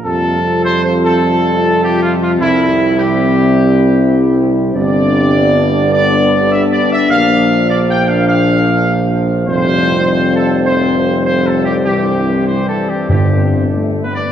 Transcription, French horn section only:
\new Staff \with { instrumentName = "French horn section" } { \time 4/4 \key f \lydian \tempo 4 = 101 << { f'1 | e'1 | d'1~ | d'1 |
c'1~ | c'2. a8 b8 | } \\ { c'1~ | c'1~ | c'4 b2. | bes1 |
g1~ | g2. r4 | } >> }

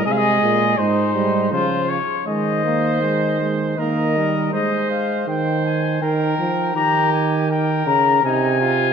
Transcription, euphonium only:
\new Staff \with { instrumentName = "Euphonium" } { \clef bass \time 3/4 \key aes \major \tempo 4 = 81 aes4 aes8 g8 f8 r8 | aes8 bes8 aes8 aes8 bes8 g8 | r2. | r2. | }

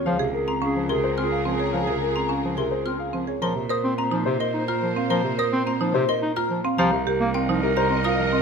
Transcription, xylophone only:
\new Staff \with { instrumentName = "Xylophone" } { \time 3/4 \key bes \minor \tempo 4 = 107 r8. bes''16 r8 c'''16 r16 f'''16 r8. | r8. bes''16 r8 c'''16 r16 f'''16 r8. | c'''16 r16 ees'''16 r16 bes''16 r8 c'''16 r16 f'''16 r8 | c'''16 r16 ees'''16 r16 bes''16 r8 c'''16 r16 f'''16 r8 |
bes''16 r8. g''16 r8 bes''16 r16 ees'''16 r8 | }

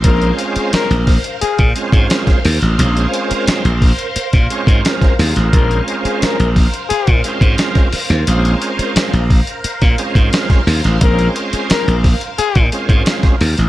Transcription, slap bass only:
\new Staff \with { instrumentName = "Slap bass" } { \clef bass \time 4/4 \key bes \minor \tempo 4 = 88 bes,,8 r8. bes,,8 r8 bes,16 r16 aes,16 r8 ees,16 a,,16 | bes,,8 r8. bes,,8 r8 bes,16 r16 aes,16 r8 ees,16 a,,16 | bes,,8 r8. bes,,8 r8 bes,16 r16 aes,16 r8. ees,16 | bes,,8 r8. bes,,8 r8 bes,16 r16 aes,16 r8 ees,16 a,,16 |
bes,,8 r8. bes,,8 r8 bes,16 r16 aes,16 r8 ees,16 a,,16 | }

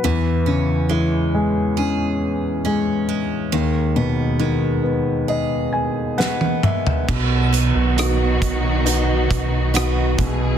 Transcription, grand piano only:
<<
  \new Staff \with { instrumentName = "Grand piano" } { \time 4/4 \key b \mixolydian \tempo 4 = 68 r1 | r2 r8 gis''8 fis''8 e''8 | r1 | }
  \new Staff \with { instrumentName = "Grand piano" } { \time 4/4 \key b \mixolydian e,8 cis8 e8 gis8 cis'4 gis4 | dis,8 b,8 dis8 b8 dis''4 b4 | b,4 <b dis' fis'>4 <b dis' fis'>4 <b dis' fis'>8 b,8 | }
>>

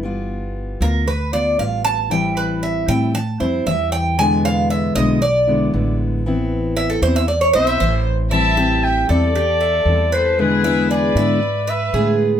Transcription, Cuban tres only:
\new Staff \with { instrumentName = "Cuban tres" } { \time 4/4 \key a \minor \tempo 4 = 116 r4. bes'8 b'8 d''8 f''8 a''8 | g''8 b'8 e''8 g''8 a''8 c''8 e''8 g''8 | gis''8 f''8 e''8 dis''8 d''4. r8 | r4 e''16 a'16 c''16 e''16 d''16 cis''16 c''16 b'16 c''8. r16 |
e'8 g'4 a'8 g'8 e''4 b'8~ | b'8 e'8 gis'8 e''4 b'8 gis'4 | }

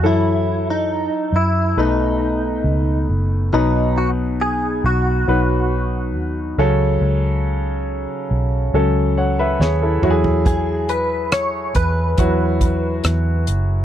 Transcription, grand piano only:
\new Staff \with { instrumentName = "Grand piano" } { \time 4/4 \key b \mixolydian \tempo 4 = 69 << { r2 b,4. r8 | b,4. r2 cis8~ | cis4 r4. <cis'' fis''>16 <b' e''>16 <gis' cis''>16 <e' a'>8 r16 | r1 | } \\ { <e fis a'>2 <a dis' b'>2 | <fis dis' b'>2 <fis dis' b'>4. <fis cis' a'>8~ | <fis cis' a'>4. r8 <fis cis' a'>4. <fis e' fis' gis'>8~ | <fis e' fis' gis'>4. r8 <fis e' fis'>2 | } >> }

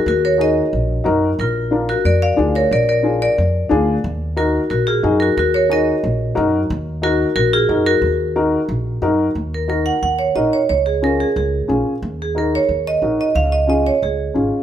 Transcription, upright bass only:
\new Staff \with { instrumentName = "Upright bass" } { \clef bass \time 4/4 \key ees \minor \tempo 4 = 181 ees,2 bes,,4 ges,4 | bes,,2 f,4 d,4 | bes,,2 f,4 d,4 | ees,2 bes,,4 ges,4 |
ees,2 bes,,4 ges,4 | ees,2 bes,,4 ges,4 | ees,2 bes,,4 ges,4 | ees,2 ees,4 bes,,8 r8 |
des,2 des,4 bes,,8 r8 | ees,2 ees,4 bes,,8 r8 | des,2 des,4 aes,,8 r8 | }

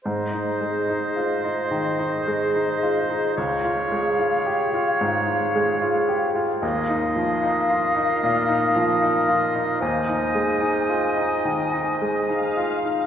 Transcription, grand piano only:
\new Staff \with { instrumentName = "Grand piano" } { \time 4/4 \key aes \major \tempo 4 = 73 \tuplet 3/2 { aes,8 ees'8 aes8 ees'8 f'8 ees'8 ees8 ees'8 aes8 ees'8 f'8 ees'8 } | \tuplet 3/2 { des,8 f'8 aes8 f'8 g'8 f'8 aes,8 f'8 aes8 f'8 g'8 f'8 } | \tuplet 3/2 { ees,8 ees'8 f8 ees'8 f'8 ees'8 bes,8 ees'8 f8 ees'8 f'8 ees'8 } | \tuplet 3/2 { ees,8 ees'8 aes8 ees'8 f'8 ees'8 ees8 ees'8 aes8 ees'8 f'8 ees'8 } | }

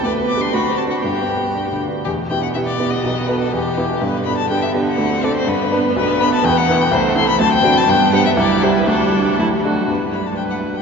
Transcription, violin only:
\new Staff \with { instrumentName = "Violin" } { \time 2/4 \key g \major \tempo 4 = 122 d''8 d'''16 c'''16 b''8 a''16 fis''16 | g''4. r8 | \key e \minor g'8 g''16 fis''16 e''16 d''8 dis''16~ | dis''8 b'16 a'16 g'4 |
b'8 b''16 a''16 g''16 e''8 fis''16~ | fis''8 d''16 c''16 b'4 | \key g \major b'8 b''16 a''16 g''16 fis''8 g''16 | c''8 c'''16 b''16 a''16 g''8 a''16 |
g''8 fis''16 e''16 d''8 c''16 b'16 | a'4 r4 | b'8 b''16 a''16 g''16 fis''8 g''16 | }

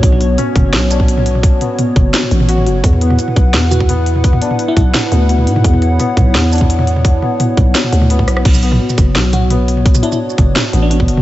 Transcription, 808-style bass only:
\new Staff \with { instrumentName = "808-style bass" } { \clef bass \time 4/4 \key b \minor \tempo 4 = 171 b,,4 r8 fis,,8 b,,2~ | b,,8 r4 fis,,8 r8 a,,4 fis,,8 | e,4 r8 b,,8 e,2~ | e,8 r4 b,,8 r8 d,4 gis,8 |
e,4 r8 b,,8 e,2~ | e,8 r4 b,,8 r8 d,4 b,,8 | b,,4 r8 fis,,8 b,,2~ | b,,8 r4 fis,,8 r8 a,,4 fis,,8 | }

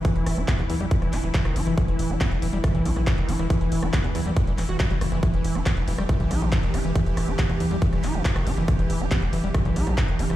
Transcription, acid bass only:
\new Staff \with { instrumentName = "Acid bass" } { \clef bass \time 4/4 \key e \minor \tempo 4 = 139 e16 e8 e'16 b16 r16 e16 g16 e16 e16 e'16 e16 e16 dis16 e'16 e16 | e16 e8 e'16 b16 r16 e16 g16 e16 e16 e'16 e16 e16 dis16 e'16 e16 | e16 e8 e'16 b16 r16 e16 g16 e16 e16 e16 fis'16 g16 g16 r16 e16 | e16 e8 e'16 b16 r16 e16 g16 e16 e16 e'16 e16 e16 dis16 e'16 e16 |
e16 e8 e'16 b16 r16 e16 g16 e16 e16 e'16 e16 e16 dis16 e'16 e16 | e16 e8 e'16 b16 r16 e16 g16 e16 e16 e'16 e16 e16 dis16 e'16 e16 | }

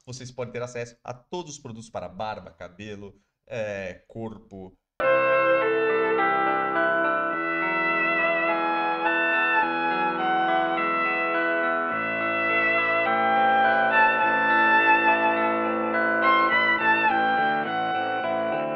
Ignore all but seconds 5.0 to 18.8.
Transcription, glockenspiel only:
\new Staff \with { instrumentName = "Glockenspiel" } { \time 4/4 \key a \dorian \tempo 4 = 104 r8 e'''4 d'''8 e'''4 fis'''8 e'''8 | r8 e'''4 d'''8 e'''4 fis'''8 e'''8 | r8 e'''4 d'''8 e'''4 fis'''8 e'''8 | r8 e'''4 d'''8 e'''4 fis'''8 e'''8 |
r8 e'''4 d'''8 e'''4 fis'''8 e'''8 | r1 | }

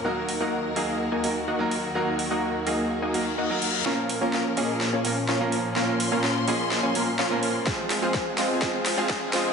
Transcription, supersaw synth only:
\new Staff \with { instrumentName = "Supersaw synth" } { \time 4/4 \key bes \minor \tempo 4 = 126 <bes ees' ges' ees'' ges''>8. <bes ees' ges' ees'' ges''>8. <bes ees' ges' ees'' f''>8. <bes ees' ges' ees'' aes''>8. <bes ees' ges' ees'' ges''>8 r8 | <bes ees' ges' ees'' ges''>8. <bes ees' ges' ees'' ges''>8. <bes ees' ges' ees'' f''>8. <bes ees' ges' ees'' aes''>8. <bes ees' ges' ees'' ges''>8 r8 | <bes des' f' des'' f''>8. <bes des' f' des'' f''>8. <bes des' f' des'' ees''>8. <bes des' f' des'' aes''>8. <bes des' f' des'' f''>8 r8 | <bes des' f' des'' f''>8. <bes des' f' des'' f''>8. <bes des' f' des'' ees''>8. <bes des' f' des'' aes''>8. <bes des' f' des'' f''>8 r8 |
<aes c' f' c'' f''>8. <aes c' f' c'' f''>8. <aes c' f' c'' ees''>8 <aes c' f' c'' f''>8. <aes c' f' c'' f''>8. <aes c' f' c'' ees''>8 | }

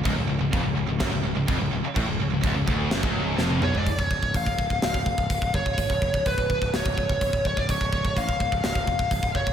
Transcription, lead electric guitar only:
\new Staff \with { instrumentName = "Lead electric guitar" } { \time 4/4 \tempo 4 = 126 r1 | r2. r8 cis''16 d''16 | cis''4 eis''4 eis''4. cis''8~ | cis''4 b'4 cis''4. cis''16 d''16 |
cis''4 eis''4 eis''4. cis''8 | }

